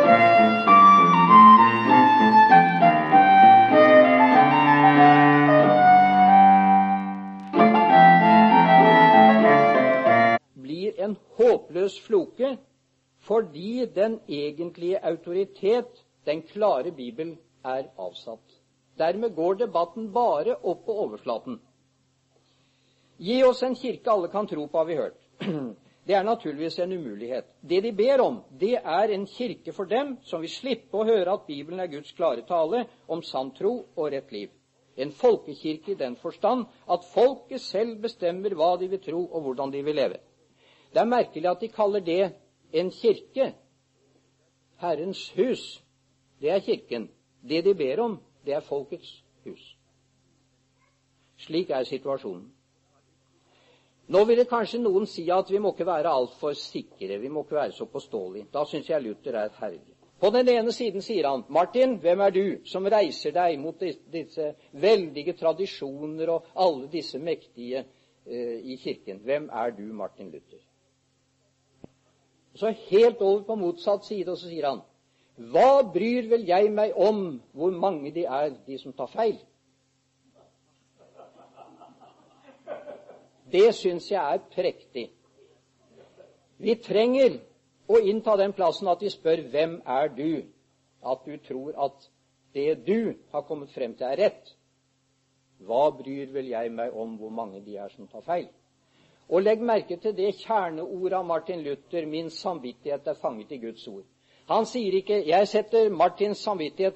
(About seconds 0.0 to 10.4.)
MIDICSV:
0, 0, Header, 1, 5, 480
1, 0, Start_track
1, 0, Key_signature, -2, "minor"
1, 0, Tempo, 614125
1, 48, Time_signature, 3, 2, 24, 8
1, 3408, Tempo, 644468
1, 5808, Tempo, 620476
1, 7970, End_track
2, 0, Start_track
2, 0, Title_t, "Flute"
2, 0, Program_c, 0, 73
2, 50, Note_on_c, 0, 77, 110
2, 355, Note_off_c, 0, 77, 0
2, 526, Note_on_c, 0, 86, 127
2, 893, Note_on_c, 0, 82, 112
2, 904, Note_off_c, 0, 86, 0
2, 997, Note_off_c, 0, 82, 0
2, 1001, Note_on_c, 0, 84, 119
2, 1233, Note_off_c, 0, 84, 0
2, 1237, Note_on_c, 0, 82, 109
2, 1292, Note_off_c, 0, 82, 0
2, 1480, Note_on_c, 0, 81, 124
2, 1951, Note_off_c, 0, 81, 0
2, 1958, Note_on_c, 0, 79, 119
2, 2013, Note_off_c, 0, 79, 0
2, 2200, Note_on_c, 0, 77, 105
2, 2254, Note_off_c, 0, 77, 0
2, 2437, Note_on_c, 0, 79, 115
2, 2907, Note_off_c, 0, 79, 0
2, 2912, Note_on_c, 0, 75, 111
2, 3148, Note_off_c, 0, 75, 0
2, 3152, Note_on_c, 0, 77, 106
2, 3275, Note_off_c, 0, 77, 0
2, 3280, Note_on_c, 0, 81, 104
2, 3327, Note_off_c, 0, 81, 0
2, 3395, Note_on_c, 0, 79, 116
2, 3440, Note_off_c, 0, 79, 0
2, 3523, Note_on_c, 0, 82, 94
2, 3629, Note_off_c, 0, 82, 0
2, 3634, Note_on_c, 0, 81, 105
2, 3679, Note_off_c, 0, 81, 0
2, 3758, Note_on_c, 0, 79, 99
2, 3802, Note_off_c, 0, 79, 0
2, 3871, Note_on_c, 0, 78, 98
2, 3993, Note_off_c, 0, 78, 0
2, 4002, Note_on_c, 0, 79, 94
2, 4047, Note_off_c, 0, 79, 0
2, 4116, Note_on_c, 0, 78, 96
2, 4245, Note_on_c, 0, 75, 91
2, 4256, Note_off_c, 0, 78, 0
2, 4359, Note_on_c, 0, 78, 101
2, 4370, Note_off_c, 0, 75, 0
2, 4842, Note_on_c, 0, 79, 86
2, 4853, Note_off_c, 0, 78, 0
2, 5327, Note_off_c, 0, 79, 0
2, 5813, Note_on_c, 0, 77, 99
2, 5933, Note_on_c, 0, 81, 101
2, 5945, Note_off_c, 0, 77, 0
2, 6051, Note_on_c, 0, 79, 109
2, 6062, Note_off_c, 0, 81, 0
2, 6291, Note_off_c, 0, 79, 0
2, 6294, Note_on_c, 0, 81, 113
2, 6529, Note_on_c, 0, 82, 107
2, 6541, Note_off_c, 0, 81, 0
2, 6649, Note_off_c, 0, 82, 0
2, 6655, Note_on_c, 0, 79, 101
2, 6769, Note_off_c, 0, 79, 0
2, 6773, Note_on_c, 0, 81, 102
2, 7009, Note_on_c, 0, 79, 102
2, 7021, Note_off_c, 0, 81, 0
2, 7139, Note_on_c, 0, 76, 95
2, 7150, Note_off_c, 0, 79, 0
2, 7248, Note_on_c, 0, 77, 101
2, 7260, Note_off_c, 0, 76, 0
2, 7482, Note_off_c, 0, 77, 0
2, 7486, Note_on_c, 0, 76, 108
2, 7723, Note_off_c, 0, 76, 0
2, 7732, Note_on_c, 0, 77, 104
2, 7970, Note_off_c, 0, 77, 0
2, 7970, End_track
3, 0, Start_track
3, 0, Title_t, "Violin"
3, 0, Program_c, 1, 40
3, 38, Note_on_c, 1, 77, 109
3, 525, Note_on_c, 1, 86, 98
3, 536, Note_off_c, 1, 77, 0
3, 883, Note_on_c, 1, 82, 97
3, 894, Note_off_c, 1, 86, 0
3, 1004, Note_off_c, 1, 82, 0
3, 1010, Note_on_c, 1, 84, 104
3, 1238, Note_off_c, 1, 84, 0
3, 1242, Note_on_c, 1, 82, 101
3, 1479, Note_on_c, 1, 81, 115
3, 1490, Note_off_c, 1, 82, 0
3, 1960, Note_on_c, 1, 79, 98
3, 1972, Note_off_c, 1, 81, 0
3, 2197, Note_off_c, 1, 79, 0
3, 2201, Note_on_c, 1, 77, 89
3, 2264, Note_off_c, 1, 77, 0
3, 2445, Note_on_c, 1, 79, 103
3, 2916, Note_off_c, 1, 79, 0
3, 2922, Note_on_c, 1, 75, 100
3, 3162, Note_on_c, 1, 77, 88
3, 3173, Note_off_c, 1, 75, 0
3, 3281, Note_off_c, 1, 77, 0
3, 3285, Note_on_c, 1, 81, 86
3, 3404, Note_on_c, 1, 79, 90
3, 3415, Note_off_c, 1, 81, 0
3, 3519, Note_on_c, 1, 82, 86
3, 3530, Note_off_c, 1, 79, 0
3, 3636, Note_off_c, 1, 82, 0
3, 3640, Note_on_c, 1, 81, 87
3, 3688, Note_off_c, 1, 81, 0
3, 3763, Note_on_c, 1, 79, 87
3, 3874, Note_off_c, 1, 79, 0
3, 3879, Note_on_c, 1, 78, 94
3, 4001, Note_on_c, 1, 79, 86
3, 4012, Note_off_c, 1, 78, 0
3, 4123, Note_on_c, 1, 78, 85
3, 4134, Note_off_c, 1, 79, 0
3, 4240, Note_off_c, 1, 78, 0
3, 4244, Note_on_c, 1, 75, 74
3, 4361, Note_off_c, 1, 75, 0
3, 4370, Note_on_c, 1, 78, 95
3, 4840, Note_off_c, 1, 78, 0
3, 4845, Note_on_c, 1, 79, 67
3, 5318, Note_off_c, 1, 79, 0
3, 5813, Note_on_c, 1, 74, 92
3, 5861, Note_off_c, 1, 74, 0
3, 5932, Note_on_c, 1, 77, 90
3, 5980, Note_off_c, 1, 77, 0
3, 6054, Note_on_c, 1, 76, 93
3, 6288, Note_off_c, 1, 76, 0
3, 6297, Note_on_c, 1, 77, 90
3, 6522, Note_off_c, 1, 77, 0
3, 6527, Note_on_c, 1, 79, 94
3, 6645, Note_off_c, 1, 79, 0
3, 6651, Note_on_c, 1, 76, 81
3, 6767, Note_off_c, 1, 76, 0
3, 6771, Note_on_c, 1, 76, 96
3, 6998, Note_off_c, 1, 76, 0
3, 7003, Note_on_c, 1, 76, 90
3, 7123, Note_off_c, 1, 76, 0
3, 7126, Note_on_c, 1, 73, 82
3, 7174, Note_off_c, 1, 73, 0
3, 7239, Note_on_c, 1, 74, 94
3, 7482, Note_on_c, 1, 72, 85
3, 7493, Note_off_c, 1, 74, 0
3, 7725, Note_on_c, 1, 74, 85
3, 7737, Note_off_c, 1, 72, 0
3, 7967, Note_off_c, 1, 74, 0
3, 7970, End_track
4, 0, Start_track
4, 0, Title_t, "Harpsichord"
4, 0, Program_c, 2, 6
4, 14, Note_on_c, 2, 62, 59
4, 27, Note_on_c, 2, 65, 63
4, 36, Note_on_c, 2, 70, 64
4, 49, Note_on_c, 2, 46, 70
4, 264, Note_off_c, 2, 46, 0
4, 289, Note_on_c, 2, 45, 65
4, 505, Note_off_c, 2, 45, 0
4, 524, Note_on_c, 2, 43, 70
4, 741, Note_off_c, 2, 43, 0
4, 767, Note_on_c, 2, 41, 71
4, 982, Note_off_c, 2, 41, 0
4, 1007, Note_on_c, 2, 45, 72
4, 1222, Note_off_c, 2, 45, 0
4, 1239, Note_on_c, 2, 46, 72
4, 1436, Note_off_c, 2, 62, 0
4, 1441, Note_on_c, 2, 60, 67
4, 1442, Note_off_c, 2, 65, 0
4, 1447, Note_off_c, 2, 70, 0
4, 1451, Note_on_c, 2, 63, 62
4, 1457, Note_off_c, 2, 46, 0
4, 1465, Note_on_c, 2, 67, 65
4, 1476, Note_on_c, 2, 48, 70
4, 1694, Note_off_c, 2, 48, 0
4, 1714, Note_on_c, 2, 45, 72
4, 1934, Note_off_c, 2, 45, 0
4, 1951, Note_on_c, 2, 41, 71
4, 2172, Note_off_c, 2, 41, 0
4, 2192, Note_on_c, 2, 39, 69
4, 2413, Note_off_c, 2, 39, 0
4, 2435, Note_on_c, 2, 43, 75
4, 2655, Note_off_c, 2, 43, 0
4, 2678, Note_on_c, 2, 46, 72
4, 2872, Note_off_c, 2, 60, 0
4, 2877, Note_off_c, 2, 63, 0
4, 2880, Note_on_c, 2, 60, 59
4, 2884, Note_off_c, 2, 67, 0
4, 2890, Note_on_c, 2, 63, 60
4, 2898, Note_off_c, 2, 46, 0
4, 2902, Note_on_c, 2, 69, 60
4, 2915, Note_on_c, 2, 48, 64
4, 3368, Note_on_c, 2, 58, 63
4, 3372, Note_off_c, 2, 60, 0
4, 3373, Note_off_c, 2, 48, 0
4, 3377, Note_off_c, 2, 63, 0
4, 3377, Note_on_c, 2, 62, 59
4, 3383, Note_off_c, 2, 69, 0
4, 3391, Note_on_c, 2, 70, 56
4, 3402, Note_on_c, 2, 50, 67
4, 3841, Note_off_c, 2, 62, 0
4, 3842, Note_on_c, 2, 60, 60
4, 3846, Note_off_c, 2, 58, 0
4, 3850, Note_on_c, 2, 62, 60
4, 3857, Note_off_c, 2, 70, 0
4, 3862, Note_on_c, 2, 69, 59
4, 4325, Note_off_c, 2, 62, 0
4, 4326, Note_on_c, 2, 58, 52
4, 4327, Note_off_c, 2, 60, 0
4, 4328, Note_off_c, 2, 50, 0
4, 4334, Note_on_c, 2, 62, 54
4, 4337, Note_off_c, 2, 69, 0
4, 4350, Note_on_c, 2, 70, 57
4, 4359, Note_on_c, 2, 43, 63
4, 5626, Note_off_c, 2, 43, 0
4, 5761, Note_off_c, 2, 58, 0
4, 5763, Note_off_c, 2, 62, 0
4, 5772, Note_on_c, 2, 62, 58
4, 5773, Note_off_c, 2, 70, 0
4, 5784, Note_on_c, 2, 65, 58
4, 5795, Note_on_c, 2, 69, 59
4, 5808, Note_on_c, 2, 38, 67
4, 6026, Note_off_c, 2, 38, 0
4, 6053, Note_on_c, 2, 41, 66
4, 6268, Note_off_c, 2, 41, 0
4, 6293, Note_on_c, 2, 45, 63
4, 6507, Note_off_c, 2, 45, 0
4, 6527, Note_on_c, 2, 41, 69
4, 6720, Note_off_c, 2, 62, 0
4, 6726, Note_off_c, 2, 65, 0
4, 6732, Note_off_c, 2, 69, 0
4, 6734, Note_on_c, 2, 61, 62
4, 6743, Note_off_c, 2, 41, 0
4, 6748, Note_on_c, 2, 67, 61
4, 6757, Note_on_c, 2, 69, 59
4, 6771, Note_on_c, 2, 40, 66
4, 6985, Note_off_c, 2, 40, 0
4, 7007, Note_on_c, 2, 45, 63
4, 7206, Note_on_c, 2, 62, 55
4, 7215, Note_off_c, 2, 61, 0
4, 7218, Note_on_c, 2, 65, 60
4, 7221, Note_off_c, 2, 69, 0
4, 7223, Note_off_c, 2, 45, 0
4, 7223, Note_off_c, 2, 67, 0
4, 7231, Note_on_c, 2, 69, 60
4, 7242, Note_on_c, 2, 50, 66
4, 7461, Note_off_c, 2, 50, 0
4, 7481, Note_on_c, 2, 48, 63
4, 7701, Note_off_c, 2, 48, 0
4, 7727, Note_on_c, 2, 46, 65
4, 7944, Note_off_c, 2, 46, 0
4, 7970, Note_off_c, 2, 62, 0
4, 7970, Note_off_c, 2, 65, 0
4, 7970, Note_off_c, 2, 69, 0
4, 7970, End_track
5, 0, Start_track
5, 0, Title_t, "Cello"
5, 0, Program_c, 3, 42
5, 48, Note_on_c, 3, 46, 90
5, 271, Note_off_c, 3, 46, 0
5, 288, Note_on_c, 3, 45, 88
5, 350, Note_off_c, 3, 45, 0
5, 526, Note_on_c, 3, 43, 92
5, 770, Note_on_c, 3, 41, 87
5, 782, Note_off_c, 3, 43, 0
5, 1002, Note_off_c, 3, 41, 0
5, 1006, Note_on_c, 3, 45, 88
5, 1240, Note_off_c, 3, 45, 0
5, 1248, Note_on_c, 3, 46, 79
5, 1481, Note_off_c, 3, 46, 0
5, 1486, Note_on_c, 3, 48, 94
5, 1549, Note_off_c, 3, 48, 0
5, 1723, Note_on_c, 3, 45, 85
5, 1785, Note_off_c, 3, 45, 0
5, 1959, Note_on_c, 3, 41, 90
5, 2021, Note_off_c, 3, 41, 0
5, 2197, Note_on_c, 3, 39, 88
5, 2440, Note_on_c, 3, 43, 86
5, 2452, Note_off_c, 3, 39, 0
5, 2679, Note_on_c, 3, 46, 78
5, 2691, Note_off_c, 3, 43, 0
5, 2917, Note_off_c, 3, 46, 0
5, 2922, Note_on_c, 3, 48, 88
5, 3405, Note_on_c, 3, 50, 85
5, 3416, Note_off_c, 3, 48, 0
5, 4363, Note_on_c, 3, 43, 81
5, 4374, Note_off_c, 3, 50, 0
5, 5658, Note_off_c, 3, 43, 0
5, 5812, Note_on_c, 3, 38, 87
5, 5874, Note_off_c, 3, 38, 0
5, 6055, Note_on_c, 3, 41, 81
5, 6288, Note_off_c, 3, 41, 0
5, 6293, Note_on_c, 3, 45, 86
5, 6526, Note_off_c, 3, 45, 0
5, 6530, Note_on_c, 3, 41, 83
5, 6763, Note_off_c, 3, 41, 0
5, 6768, Note_on_c, 3, 40, 80
5, 7000, Note_off_c, 3, 40, 0
5, 7005, Note_on_c, 3, 45, 74
5, 7241, Note_off_c, 3, 45, 0
5, 7246, Note_on_c, 3, 50, 83
5, 7308, Note_off_c, 3, 50, 0
5, 7488, Note_on_c, 3, 48, 80
5, 7550, Note_off_c, 3, 48, 0
5, 7731, Note_on_c, 3, 46, 84
5, 7965, Note_off_c, 3, 46, 0
5, 7970, End_track
0, 0, End_of_file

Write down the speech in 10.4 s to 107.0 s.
blir en håpløs floke fordi den egentlige autoritet, den klare Bibel, er avsatt. Dermed går debatten bare opp på overflaten. Gi oss en kirke alle kan tro på, har vi hørt. Det er naturligvis en umulighet. Det de ber om, det er en kirke for dem som vil slippe å høre at Bibelen er Guds klare tale om sann tro og rett liv. En folkekirke i den forstand at folket selv bestemmer hva de vil tro og hvordan de vil leve. Det er merkelig at de kaller det en kirke. Herrens hus, det er kirken. Det de ber om, det er folkets hus. Slik er situasjonen. Nå ville kanskje noen si at vi må ikke være altfor sikre, vi må ikke være så påståelige. Da syns jeg Luther er herlig. På den ene siden sier han, 'Martin, hvem er du som reiser deg mot disse veldige tradisjoner og alle disse mektige eh, i Kirken? Hvem er du, Martin Luther?' Så helt over på motsatt side, og så sier han, 'Hva bryr vel jeg meg om hvor mange de er, de som tar feil?' Det syns jeg er prektig. Vi trenger å innta den plassen at vi spør 'Hvem er du?' At du tror at det du har kommet frem til, er rett. Hva bryr vel jeg meg om hvor mange de er som tar feil? Og legg merke til det kjerneordet av Martin Luther 'Min samvittighet er fanget i Guds ord'. Han sier ikke 'Jeg setter Martins samvittighet